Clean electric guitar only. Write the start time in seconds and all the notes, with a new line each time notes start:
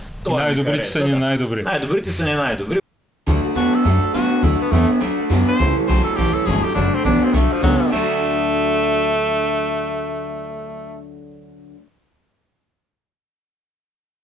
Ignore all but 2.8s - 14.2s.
3.27 D3 A3
3.56 D3 B3
3.85 D3 A3
4.14 D3 B3
4.43 D3 A3
4.73 D3 B3
5.01 D3 A3
5.30 D3 B3
5.60 A2 E3
5.89 A2 F#3
6.17 A2 E3
6.46 A2 F#3
6.75 D3 A3
7.04 D3 B3
7.33 D3 A3
7.63 D3 B3
7.90 D3 A3 D4 F#4